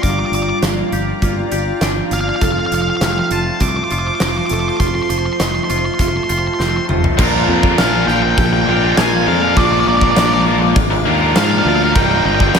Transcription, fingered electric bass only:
0.03 0.22 G1 medium
0.31 0.50 G1 medium
0.62 0.81 G1 medium
0.92 1.11 G1 medium
1.22 1.41 G1 medium
1.52 1.70 G1 medium
1.81 2.00 G1 medium
2.11 2.30 G1 medium
2.42 2.60 F1 medium
2.71 2.90 F1 medium
3.01 3.19 F1 medium
3.31 3.49 F1 medium
3.60 3.79 C2 medium
3.91 4.09 F1 medium
4.20 4.39 F1 medium
4.51 4.69 F1 medium
4.80 4.98 F1 medium
5.09 5.28 F1 medium
5.40 5.58 F1 medium
5.70 5.88 F1 medium
5.99 6.18 F1 medium
6.30 6.48 F1 medium
6.59 6.78 F1 medium
6.89 7.08 F1 medium
7.19 7.45 A#1 loud
7.48 7.75 F2 medium
7.79 8.05 A#1 medium
8.08 8.35 A#1 medium
8.37 8.64 A#1 medium
8.67 8.94 A#1 medium
8.98 9.24 A#1 loud
9.27 9.54 F2 medium
9.56 9.83 A#1 medium
9.87 10.14 A#1 medium
10.17 10.72 A#1 loud
10.76 11.03 G#1 loud
11.05 11.32 D#2 medium
11.36 11.63 G#2 medium
11.65 11.92 D2 loud
11.96 12.22 C1 loud
12.25 12.52 G1 loud
12.55 12.59 C1 loud

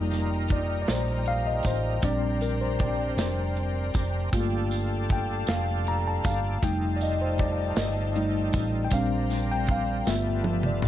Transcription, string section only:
0.00 2.00 D#4 medium
0.00 1.98 D5 medium
0.00 6.58 G5 medium
0.00 4.28 A#5 medium
2.04 4.31 C5 medium
2.04 4.31 D5 medium
4.31 6.60 A4 medium
4.31 8.87 F5 medium
4.31 6.59 A5 medium
6.62 8.90 D#4 medium
6.62 8.89 G5 medium
6.62 8.89 A5 medium
8.89 10.05 C5 medium
8.89 10.04 D5 medium
8.89 10.88 G5 medium
8.89 10.05 A#5 medium
10.07 10.88 F4 medium
10.07 10.88 B4 medium
10.07 10.88 A5 medium

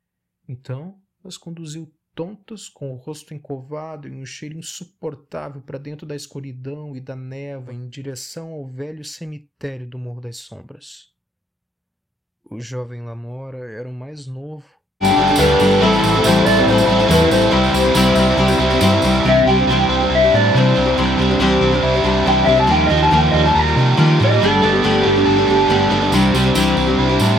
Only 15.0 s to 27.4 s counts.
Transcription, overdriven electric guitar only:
15.00 15.22 G3 medium
15.00 15.18 A3 medium
15.00 15.17 D4 medium
15.00 15.16 G4 medium
15.16 15.38 A3 medium
15.16 15.38 D4 medium
15.16 15.40 G4 medium
15.38 15.81 G3 loud
15.38 15.80 A3 loud
15.38 15.81 D4 loud
15.38 15.82 G4 loud
15.80 16.24 A2 loud
15.80 16.22 E3 medium
15.80 16.04 A3 loud
15.80 16.04 C4 loud
15.80 16.02 E4 loud
16.03 16.21 A3 medium
16.03 16.23 C4 medium
16.03 16.24 E4 medium
16.22 17.07 E3 medium
16.22 16.45 A3 medium
16.22 16.45 C4 medium
16.22 16.44 E4 medium
16.45 16.88 A3 medium
16.45 16.87 C4 medium
16.45 16.86 E4 medium
16.86 17.06 A3 medium
16.86 17.08 C4 medium
16.86 17.09 E4 medium
17.06 17.50 A2 medium
17.06 17.50 E3 loud
17.06 17.51 A3 loud
17.06 17.52 C4 loud
17.06 17.52 E4 loud
17.50 17.95 C3 loud
17.50 17.92 E3 loud
17.50 17.74 G3 loud
17.50 17.73 C4 loud
17.50 17.71 E4 loud
17.73 17.92 G3 medium
17.73 17.94 C4 medium
17.73 17.94 E4 medium
17.93 18.38 E3 medium
17.93 18.17 G3 medium
17.93 18.15 C4 medium
17.93 18.14 E4 medium
18.15 18.60 G3 medium
18.15 18.58 C4 medium
18.15 18.57 E4 medium
18.58 18.80 G3 medium
18.58 18.81 C4 medium
18.58 18.81 E4 medium
18.80 19.23 C3 medium
18.80 19.23 E3 loud
18.80 19.24 G3 medium
18.80 19.24 C4 loud
18.80 19.24 E4 loud
19.24 20.33 C3 medium
19.47 19.67 G3 medium
19.67 20.54 G3 medium
19.89 20.74 C4 medium
20.10 21.19 E4 medium
20.31 21.40 D4 medium
20.55 21.17 G3 medium
20.75 21.60 C4 medium
20.96 22.05 C3 medium
21.17 21.38 G3 medium
21.39 22.25 G3 medium
21.61 22.47 C4 medium
21.83 22.70 E4 medium
22.04 22.70 D4 medium
22.26 22.90 G3 medium
22.48 22.70 C4 medium
22.69 23.77 D#3 medium
22.90 23.11 F3 medium
23.12 23.96 F3 medium
23.34 24.19 G3 medium
23.55 24.42 A#4 medium
23.77 24.42 D#4 medium
23.97 24.40 F3 medium
24.19 24.40 G3 medium
24.40 24.83 G3 medium
24.63 25.02 B3 medium
24.83 25.68 G3 medium
25.03 25.89 B3 medium
25.25 26.12 A4 medium
25.47 26.15 D4 medium
25.68 26.34 G3 medium
25.90 26.13 B3 medium
26.12 27.20 C3 medium
26.34 26.55 G3 medium
26.55 27.38 G3 medium
26.77 27.38 C4 medium
26.98 27.38 E4 medium
27.21 27.38 D4 medium

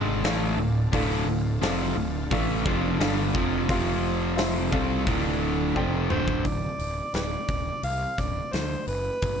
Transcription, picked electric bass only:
0.00 0.22 G#1 medium
0.23 0.56 A1 medium
0.58 0.90 D1 medium
0.93 1.25 D1 medium
1.26 1.59 D1 medium
1.62 1.94 F1 medium
1.95 2.28 D1 medium
2.31 2.63 A1 loud
2.66 2.98 F1 loud
2.99 3.32 G1 medium
3.35 3.67 F1 loud
3.69 4.69 F1 medium
4.73 5.05 C2 medium
5.07 5.72 D1 loud
5.76 6.08 F1 medium
6.10 6.43 D1 medium
6.45 6.66 D1 medium
6.79 7.00 D1 medium
7.14 7.35 D1 medium
7.49 7.70 D1 medium
7.83 8.05 C2 medium
8.18 8.40 D1 medium
8.54 8.75 D2 medium
8.88 9.09 F#1 medium
9.22 9.40 G1 medium

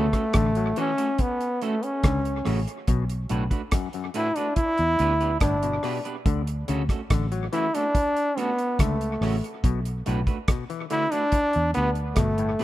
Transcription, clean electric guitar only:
0.13 0.24 A3 soft
0.13 0.24 C#4 medium
0.13 0.24 F#4 medium
0.13 0.23 A4 medium
0.77 0.90 A3 medium
0.77 0.90 C#4 loud
0.77 0.90 F#4 medium
0.77 0.90 A4 loud
0.98 1.08 A3 soft
0.98 1.08 C#4 medium
0.98 1.08 F#4 medium
0.98 1.07 A4 medium
1.62 1.74 A3 medium
1.62 1.74 C#4 medium
1.62 1.74 F#4 medium
1.62 1.75 A4 medium
2.45 2.58 A3 medium
2.45 2.58 C#4 medium
2.45 2.59 F#4 medium
2.45 2.59 A4 medium
3.30 3.42 A3 medium
3.30 3.43 D4 medium
3.30 3.43 F#4 medium
3.30 3.43 B4 medium
3.51 3.61 A3 medium
3.51 3.61 D4 medium
3.51 3.61 F#4 medium
3.51 3.61 B4 medium
4.14 4.27 A3 medium
4.14 4.27 D4 medium
4.14 4.27 F#4 medium
4.14 4.28 B4 loud
4.37 4.47 A3 medium
4.37 4.47 D4 medium
4.37 4.46 F#4 medium
4.37 4.46 B4 medium
5.00 5.12 B3 medium
5.00 5.12 D4 medium
5.00 5.12 G4 medium
5.00 5.13 B4 medium
5.21 5.31 B3 medium
5.21 5.31 D4 medium
5.21 5.30 G4 medium
5.21 5.30 B4 medium
5.83 5.96 B3 medium
5.83 5.96 D4 medium
5.83 5.97 G4 medium
5.83 5.97 B4 loud
6.05 6.15 B3 soft
6.05 6.15 D4 soft
6.05 6.15 G4 medium
6.05 6.15 B4 medium
6.69 6.81 A3 medium
6.69 6.81 C#4 medium
6.69 6.81 F#4 medium
6.69 6.82 A4 medium
6.91 7.01 A3 medium
6.91 7.00 C#4 medium
6.91 7.00 F#4 medium
6.91 7.00 A4 medium
7.53 7.65 A3 medium
7.53 7.66 C#4 medium
7.53 7.66 F#4 medium
7.53 7.66 A4 medium
7.74 7.85 A3 soft
7.74 7.84 C#4 medium
7.74 7.84 F#4 medium
7.74 7.84 A4 medium
8.37 8.50 A3 medium
8.37 8.50 C#4 medium
8.37 8.50 F#4 medium
8.37 8.50 A4 medium
9.22 9.34 A3 medium
9.22 9.35 C#4 medium
9.22 9.35 F#4 medium
9.22 9.35 A4 medium
10.06 10.19 A3 medium
10.06 10.19 D4 medium
10.06 10.19 F#4 medium
10.06 10.20 B4 medium
10.27 10.37 A3 medium
10.27 10.37 D4 medium
10.27 10.37 F#4 medium
10.27 10.37 B4 medium
10.90 11.03 A3 medium
10.90 11.03 D4 medium
10.90 11.04 F#4 medium
10.90 11.04 B4 medium
11.12 11.22 A3 soft
11.12 11.22 D4 soft
11.12 11.22 F#4 medium
11.12 11.22 B4 medium
11.75 11.88 B3 medium
11.75 11.88 D4 medium
11.75 11.88 G4 medium
11.75 11.88 B4 medium
12.59 12.64 B3 medium
12.59 12.64 D4 medium
12.59 12.64 G4 medium
12.59 12.64 B4 medium

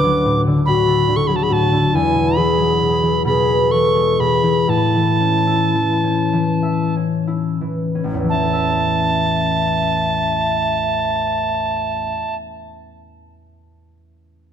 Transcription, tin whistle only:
0.00 0.41 D6 medium
0.66 1.18 B5 medium
1.16 1.29 C#6 medium
1.27 1.38 B5 medium
1.36 1.45 A5 medium
1.43 1.54 B5 medium
1.53 1.97 A5 medium
1.95 2.37 G#5 medium
2.36 3.25 B5 medium
3.26 3.73 B5 medium
3.71 4.22 C#6 medium
4.20 4.71 B5 medium
4.69 6.95 A5 medium
8.29 12.35 A5 medium

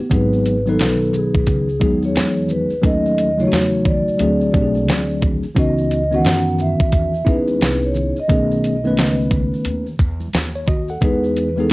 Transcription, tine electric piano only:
0.00 0.10 B3 medium
0.00 0.31 G4 medium
0.09 0.56 F#3 medium
0.09 0.56 G#3 medium
0.09 0.56 B3 medium
0.09 0.57 D#4 medium
0.09 0.57 G#4 medium
0.66 1.66 D#3 medium
0.66 1.66 F#3 medium
0.66 1.67 B3 medium
0.66 1.67 D#4 medium
0.66 1.68 B4 medium
1.80 2.71 F#3 medium
1.80 2.71 G#3 medium
1.80 2.72 B3 medium
1.80 2.72 D#4 medium
1.80 2.73 G#4 medium
2.82 3.28 F#3 medium
2.82 3.29 A3 medium
2.82 3.29 C#4 medium
2.82 3.29 D#4 medium
2.82 3.30 A4 medium
3.38 4.20 C#3 medium
3.38 4.17 F#3 medium
3.38 4.18 A3 medium
3.38 4.20 D#4 medium
3.38 3.45 F4 medium
3.48 4.24 F#4 medium
4.18 4.49 F#3 medium
4.18 4.50 A3 medium
4.18 4.50 C4 medium
4.18 4.50 D4 medium
4.18 4.51 G#4 medium
4.52 5.44 F#3 medium
4.52 5.44 A3 medium
4.52 5.44 C4 medium
4.52 5.45 D4 medium
4.52 4.63 G4 medium
4.62 5.49 G#4 medium
5.55 6.01 E3 medium
5.55 6.01 B3 medium
5.55 6.02 C#4 medium
5.55 6.02 D#4 medium
5.55 6.03 F#4 medium
6.11 6.13 D#3 medium
6.11 7.12 D#3 medium
6.11 7.12 B3 medium
6.11 7.12 C#4 medium
6.11 7.13 F#4 medium
6.17 7.14 E3 medium
7.25 8.17 B3 medium
7.25 8.17 C#4 medium
7.25 8.18 D#4 medium
7.25 8.16 E4 medium
7.25 8.18 G#4 medium
8.28 8.74 D#3 medium
8.28 8.74 A3 medium
8.28 8.75 B3 medium
8.28 8.75 C#4 medium
8.28 8.76 G#4 medium
8.84 9.84 D#3 medium
8.84 9.84 A3 medium
8.84 9.85 B3 medium
8.84 9.85 C#4 medium
8.84 9.86 B4 medium
10.56 10.67 C#5 medium
10.68 10.89 F#4 medium
10.68 10.89 D#5 medium
10.90 11.22 A4 medium
10.90 11.22 F#5 medium
11.01 11.47 E3 medium
11.01 11.47 G#3 medium
11.01 11.48 B3 medium
11.01 11.48 D#4 medium
11.01 11.48 G#4 medium
11.56 11.72 E3 medium
11.56 11.72 G#3 medium
11.56 11.72 B3 medium
11.56 11.72 D#4 medium
11.56 11.72 G#4 medium

